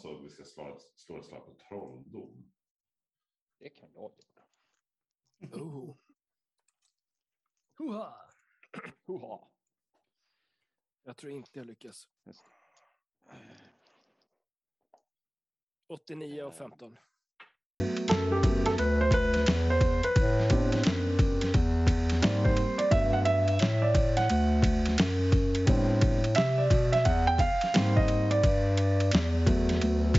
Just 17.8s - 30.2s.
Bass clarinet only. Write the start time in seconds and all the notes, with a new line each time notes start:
18.09 F#2
18.78 D2
19.47 E2
20.04 E2
20.16 A2
20.85 F#2
21.54 E2
22.23 G#2
22.92 G2
23.60 A2
24.30 D2
24.98 F#2
25.67 A2
26.37 C3
26.70 B2
27.06 E2
27.74 G#2
28.43 G2
29.12 E2
29.81 D2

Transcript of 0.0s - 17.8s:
så att vi ska slå slå ett slag på trolldom. Det kan jag göra. Oh. Hoha! Hoha. Jag tror inte jag lyckas. Just det. 89 och 15.